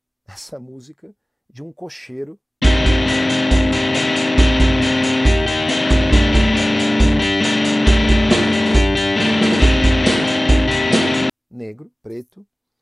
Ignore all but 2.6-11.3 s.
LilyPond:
<<
  \new Staff \with { instrumentName = "Overdriven electric guitar" } { \time 4/4 \key c \dorian \tempo 4 = 138 <c' ees' g'>8 <ees' g'>8 <c' ees' g'>8 <ees' g'>4 <ees' g'>8 <c' ees' g'>4 | <c' ees' g'>8 <ees' g'>8 <c' ees' g'>8 <ees' g'>4 <ees' g'>8 <c' ees' g'>4 | <a d' g'>8 <d' g'>8 <a d' g'>8 <d' g'>4 <d' g'>8 <a d' g'>4 | <a d' g'>8 <d' g'>8 <a d' g'>8 <d' g'>4 <d' g'>8 <a d' g'>4 |
<c' ees' g'>8 <ees' g'>8 <c' ees' g'>8 <ees' g'>4 <ees' g'>8 <c' ees' g'>4 | }
  \new DrumStaff \with { instrumentName = "Drums" } \drummode { \time 4/4 <hh bd>8 <hh bd>8 hh8 hh8 <hh bd>8 hh8 hh8 hh8 | <hh bd>8 <hh bd>8 hh8 hh8 <hh bd>8 hh8 hh8 <hh bd>8 | <hh bd>8 <hh bd>8 hh8 hh8 <hh bd>8 hh8 hh8 hh8 | <hh bd>8 <hh bd>8 <hh sn>8 hh16 sn16 <hh bd>8 hh8 sn8 sn16 sn16 |
<hh bd>8 <hh bd>8 <hh sn tamb>8 hh8 <hh bd>8 hh8 <hh sn tamb>8 hh8 | }
>>